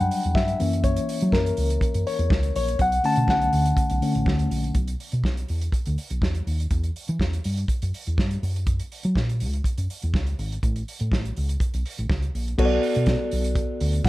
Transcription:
Already playing: reed electric piano F#3 G3 D4 F#5 G5 A5 B5
0.00 fingered electric bass F#2
0.11 open hi-hat
0.23 fingered electric bass E2, closed hi-hat
0.35 fingered electric bass G2, reed electric piano E5, kick, snare
0.48 closed hi-hat
0.59 fingered electric bass F#2, reed electric piano E3 A#3 C#4, open hi-hat
0.73 closed hi-hat
0.84 reed electric piano C#5, kick, closed hi-hat
0.96 closed hi-hat
1.09 open hi-hat
1.20 fingered electric bass F#3, closed hi-hat
1.32 fingered electric bass F#2, reed electric piano A#4, kick, snare
1.46 closed hi-hat
1.57 fingered electric bass C#2, open hi-hat
1.70 closed hi-hat
1.81 kick, closed hi-hat
1.94 fingered electric bass F#2, closed hi-hat
2.07 reed electric piano C#5, open hi-hat
2.19 fingered electric bass E2, closed hi-hat
2.30 fingered electric bass C#2, kick, snare
2.43 closed hi-hat
2.56 fingered electric bass A#1, reed electric piano C#5, open hi-hat
2.68 closed hi-hat
2.79 fingered electric bass B1, reed electric piano F#5, kick, closed hi-hat
2.92 closed hi-hat
3.04 reed electric piano D3 A3 C#4 A5, open hi-hat
3.16 fingered electric bass B2, closed hi-hat
3.28 fingered electric bass B1, reed electric piano F#5, kick, snare
3.42 closed hi-hat
3.53 fingered electric bass D2, open hi-hat
3.66 closed hi-hat
3.77 kick, closed hi-hat
3.90 fingered electric bass B1, closed hi-hat
4.02 reed electric piano D3 A3 C#4, open hi-hat
4.15 fingered electric bass A1, closed hi-hat
4.26 fingered electric bass D2, kick, snare
4.39 closed hi-hat
4.50 fingered electric bass A#1, open hi-hat
4.64 closed hi-hat
4.75 fingered electric bass B1, kick, closed hi-hat
4.88 closed hi-hat
5.00 open hi-hat
5.12 fingered electric bass B2, closed hi-hat
5.24 fingered electric bass B1, kick, snare
5.37 closed hi-hat
5.48 fingered electric bass E2, open hi-hat
5.61 closed hi-hat
5.72 kick, closed hi-hat
5.86 fingered electric bass D2, closed hi-hat
5.98 open hi-hat
6.10 fingered electric bass B1, closed hi-hat
6.22 fingered electric bass E2, kick, snare
6.35 closed hi-hat
6.47 fingered electric bass D#2, open hi-hat
6.60 closed hi-hat
6.71 fingered electric bass E2, kick, closed hi-hat
6.83 closed hi-hat
6.96 open hi-hat
7.08 fingered electric bass E3, closed hi-hat
7.19 fingered electric bass E2, kick, snare
7.33 closed hi-hat
7.44 fingered electric bass G2, open hi-hat
7.57 closed hi-hat
7.68 kick, closed hi-hat
7.82 fingered electric bass F#2, closed hi-hat
7.94 open hi-hat
8.07 fingered electric bass E2, closed hi-hat
8.18 fingered electric bass G2, kick, snare
8.31 closed hi-hat
8.43 fingered electric bass F#2, open hi-hat
8.56 closed hi-hat
8.67 kick, closed hi-hat
8.80 closed hi-hat
8.92 open hi-hat
9.03 fingered electric bass F#3, closed hi-hat
9.15 fingered electric bass A#2, kick, snare
9.29 closed hi-hat
9.40 fingered electric bass C#2, open hi-hat
9.53 closed hi-hat
9.64 kick, closed hi-hat
9.78 fingered electric bass F#2, closed hi-hat
9.90 open hi-hat
10.02 fingered electric bass E2, closed hi-hat
10.14 fingered electric bass C#2, kick, snare
10.27 closed hi-hat
10.39 fingered electric bass G#1, open hi-hat
10.52 closed hi-hat
10.63 fingered electric bass A1, kick, closed hi-hat
10.76 closed hi-hat
10.88 open hi-hat
11.00 fingered electric bass A2, closed hi-hat
11.12 fingered electric bass A1, kick, snare
11.25 closed hi-hat
11.37 fingered electric bass C#2, open hi-hat
11.49 closed hi-hat
11.60 kick, closed hi-hat
11.74 fingered electric bass B1, closed hi-hat
11.86 open hi-hat
11.98 fingered electric bass A1, closed hi-hat
12.10 fingered electric bass C#2, kick, snare
12.22 closed hi-hat
12.35 fingered electric bass A#1, open hi-hat
12.48 closed hi-hat
12.58 fingered electric bass B1, reed electric piano B3 F#4 A4 C#5, kick, crash
12.65 reed electric piano D5
12.83 open hi-hat
12.95 fingered electric bass B2, closed hi-hat
13.06 kick, snare, closed hi-hat
13.31 fingered electric bass B1, open hi-hat
13.44 closed hi-hat
13.56 kick, closed hi-hat
13.81 fingered electric bass D2, open hi-hat
13.93 closed hi-hat
14.04 fingered electric bass B2, kick, closed hi-hat

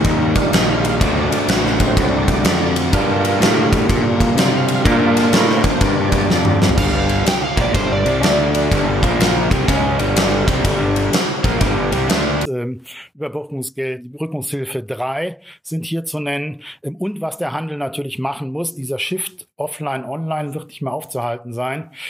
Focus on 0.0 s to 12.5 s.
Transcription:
Already playing: overdriven electric guitar D#3 G3 A#3 D#4 G4
0.04 picked electric bass D#2, kick, ride
0.35 tonewheel organ G3 D4 F4, muted picked electric bass stroke, kick, ride
0.53 picked electric bass A#1, tonewheel organ D#5, snare, ride
0.69 tonewheel organ F5
0.85 ride
1.00 picked electric bass D2, overdriven electric guitar D3 A3 C4 F#4, tonewheel organ D5, kick, ride
1.31 muted picked electric bass stroke, ride
1.48 picked electric bass A1, tonewheel organ F#4, snare, ride
1.66 tonewheel organ C5, snare
1.78 tonewheel organ F#3 C4, kick, ride
1.96 picked electric bass C2, tonewheel organ D5, kick, ride
2.28 tonewheel organ D5, kick, ride
2.45 picked electric bass F2, snare, ride
2.76 ride
2.91 overdriven electric guitar G2 D3 G3 A#3 D4, picked electric bass G2, tonewheel organ A#3 F4, kick, ride
3.25 ride
3.40 picked electric bass A2, snare, ride
3.73 kick, ride
3.89 picked electric bass A#2, kick, ride
4.20 kick, ride
4.37 picked electric bass C3, tonewheel organ D5, snare, ride
4.55 tonewheel organ F5
4.68 ride
4.84 overdriven electric guitar G2 D3 G3 A#3 D4, picked electric bass A#2, tonewheel organ A#3 F4 D5, kick, ride
5.17 snare, ride
5.33 picked electric bass A2, tonewheel organ F4, snare, ride
5.50 tonewheel organ C5, snare
5.64 muted picked electric bass stroke, kick, ride
5.81 picked electric bass G2, tonewheel organ D5, kick, ride
6.12 tonewheel organ D5, kick, ride
6.29 picked electric bass F2, snare
6.45 mid tom
6.62 snare
6.69 floor tom
6.77 picked electric bass G1, overdriven electric guitar G2 D3 G3, electric slide guitar F5, kick, crash
7.09 ride
7.25 electric slide guitar G5, muted picked electric bass stroke, muted overdriven electric guitar stroke, snare, ride
7.44 electric slide guitar F5
7.56 picked electric bass A#1, overdriven electric guitar A#2 F3 A#3, kick, ride
7.61 electric slide guitar D5
7.73 picked electric bass G1, overdriven electric guitar G2 D3 G3, electric slide guitar C5, kick, ride
7.92 electric slide guitar D5
8.05 picked electric bass C2, overdriven electric guitar C3 G3 C4, ride
8.22 picked electric bass D2, overdriven electric guitar D3 A3 D4, snare, ride
8.55 ride
8.71 picked electric bass G1, overdriven electric guitar G2 D3 G3, kick, ride
9.02 picked electric bass A#1, overdriven electric guitar A#2 F3 A#3, kick, ride
9.21 snare, ride
9.50 picked electric bass C2, overdriven electric guitar C3 G3 C4, kick, ride
9.67 picked electric bass C#2, overdriven electric guitar C#3 G#3 C#4, kick, ride
9.98 picked electric bass G1, overdriven electric guitar G2 D3 G3, ride
10.16 snare, ride
10.47 picked electric bass C2, overdriven electric guitar C3 G3 C4, kick, ride
10.64 picked electric bass G1, overdriven electric guitar G2 D3 G3, kick, ride
10.96 ride
11.12 muted picked electric bass stroke, muted overdriven electric guitar stroke, snare, ride
11.43 picked electric bass A#1, overdriven electric guitar A#2 F3 A#3, kick, ride
11.60 picked electric bass G1, overdriven electric guitar G2 D3 G3, kick, ride
11.92 picked electric bass C2, overdriven electric guitar C3 G3 C4, ride
12.08 picked electric bass D2, overdriven electric guitar D3 A3 D4, snare, ride
12.41 ride

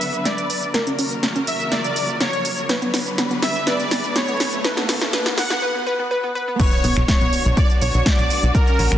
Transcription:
Already playing: string section D3 F#3 B3 D4 B4, supersaw synth E5, riser
0.01 open hi-hat, shaker
0.14 closed hi-hat, shaker
0.25 supersaw synth D5, snare, closed hi-hat, shaker
0.38 closed hi-hat
0.50 open hi-hat, shaker
0.62 closed hi-hat, shaker
0.74 string section C#3 F#3 A#3 F#4 A#4, synth pluck A#4, snare, closed hi-hat, shaker
0.87 synth pluck C#4, closed hi-hat
0.99 synth pluck C#4, open hi-hat, shaker
1.11 closed hi-hat, shaker
1.23 synth pluck C#4, snare, closed hi-hat, shaker
1.36 synth pluck C#4, closed hi-hat
1.47 supersaw synth E5, open hi-hat, shaker
1.60 closed hi-hat, shaker
1.72 supersaw synth D5, snare, closed hi-hat, shaker
1.84 closed hi-hat, shaker
1.96 open hi-hat, shaker
2.09 closed hi-hat, shaker
2.21 supersaw synth C#5, snare, closed hi-hat, shaker
2.33 closed hi-hat
2.45 open hi-hat, shaker
2.58 closed hi-hat, shaker
2.69 string section D3 B3 D4 B4, synth pluck B4, snare, closed hi-hat, shaker
2.82 synth pluck B3, closed hi-hat
2.94 synth pluck B3, snare, open hi-hat, shaker
3.06 closed hi-hat, shaker
3.18 synth pluck B3, snare, closed hi-hat, shaker
3.31 synth pluck B3, closed hi-hat
3.42 supersaw synth E5, snare, open hi-hat, shaker
3.55 closed hi-hat, shaker
3.67 synth pluck B4, supersaw synth D5, snare, closed hi-hat, shaker
3.80 synth pluck B3, closed hi-hat, shaker
3.91 synth pluck B3, snare, open hi-hat, shaker
4.04 closed hi-hat, shaker
4.16 synth pluck B3, supersaw synth C#5, snare, closed hi-hat, shaker
4.28 synth pluck B3, closed hi-hat
4.40 snare, open hi-hat, shaker
4.53 closed hi-hat, shaker
4.64 string section D3 A3 E4 A4, synth pluck B4, snare, closed hi-hat, shaker
4.77 synth pluck B3, snare, closed hi-hat
4.89 synth pluck B3, snare, open hi-hat, shaker
5.02 snare, closed hi-hat, shaker
5.13 synth pluck B4, snare, closed hi-hat, shaker
5.26 synth pluck B3, snare, closed hi-hat
5.38 synth pluck B3, supersaw synth F#5, snare, open hi-hat, shaker
5.50 snare, closed hi-hat, shaker
5.62 synth pluck B4
5.75 synth pluck B3
5.86 synth pluck B4
5.99 synth pluck B3
6.11 synth pluck B4
6.24 synth pluck B3
6.35 synth pluck B4
6.48 synth pluck B3
6.60 string section D3 F#3 B3 D4 F#4, synth pluck B4, supersaw synth C#5, violin section C#6, kick, closed hi-hat, crash, impact, shaker
6.72 synth pluck B3, closed hi-hat, shaker
6.84 analog synth bass B1, synth pluck B3, open hi-hat, shaker
6.97 analog synth bass B1, finger snap, closed hi-hat, shaker
7.08 synth pluck B3, supersaw synth C#5, violin section C#6, kick, snare, closed hi-hat, shaker
7.21 analog synth bass B1, synth pluck B3, closed hi-hat
7.33 open hi-hat, shaker
7.45 analog synth bass B1, closed hi-hat, shaker
7.57 supersaw synth D5, violin section D6, kick, closed hi-hat, shaker
7.70 closed hi-hat, shaker
7.82 analog synth bass B1, supersaw synth C#5, violin section C#6, open hi-hat, shaker
7.94 analog synth bass B1, closed hi-hat, shaker
8.06 supersaw synth D5, violin section D6, kick, snare, closed hi-hat, shaker
8.19 analog synth bass B1, closed hi-hat, shaker
8.30 open hi-hat, shaker
8.43 analog synth bass B1, closed hi-hat, shaker
8.55 string section A#3 A#4, supersaw synth A#4, synth pluck A#4, violin section A#5, kick, closed hi-hat, shaker
8.67 synth pluck C#4, closed hi-hat, shaker
8.79 analog synth bass A#1, synth pluck C#4, open hi-hat, shaker
8.92 analog synth bass A#1, finger snap, closed hi-hat, shaker

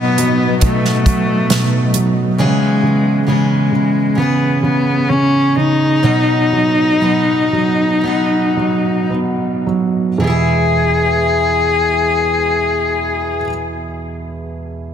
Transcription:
Already playing: felt piano B2 F#3, steel-string acoustic guitar F#3 B3 D#4 F#4, ambient pad F#3 B3 D#4 B4 D#5, cello B3, downlifter
0.18 felt piano F#3, closed hi-hat
0.60 felt piano B2, steel-string acoustic guitar F#3 B3, kick, closed hi-hat
0.64 cello A3, steel-string acoustic guitar D#4 F#4
0.85 snare
1.06 felt piano F#3, kick, closed hi-hat
1.50 felt piano B2, snare, closed hi-hat
1.94 felt piano F#3, closed hi-hat
2.38 steel-string acoustic guitar C#3 E3 B3 C#4 G#4, felt piano C#3, cello G#3
2.83 felt piano C#3
3.27 felt piano C#3, steel-string acoustic guitar E3 B3 C#4 G#4, cello G#3
3.72 felt piano C#3
4.15 felt piano C#3, steel-string acoustic guitar E3 B3, cello B3
4.20 steel-string acoustic guitar C#4 G#4
4.63 felt piano C#3, cello B3
5.09 felt piano C#3, cello C#4
5.56 felt piano C#3, cello D#4
6.03 steel-string acoustic guitar B2 F#3 B3 D#4 F#4, felt piano B2
6.52 felt piano F#3
7.00 steel-string acoustic guitar F#3 B3 D#4 F#4, felt piano B3
7.53 felt piano F#3
8.01 steel-string acoustic guitar F#3 B3, felt piano B3
8.05 steel-string acoustic guitar D#4 F#4
8.57 felt piano F#3
9.10 felt piano B3
9.67 felt piano F#3
10.18 felt piano E2 B2, steel-string acoustic guitar E3
10.23 felt piano E3 G#3, steel-string acoustic guitar B3, cello G#4
10.27 felt piano B3 E4, steel-string acoustic guitar E4 G#4

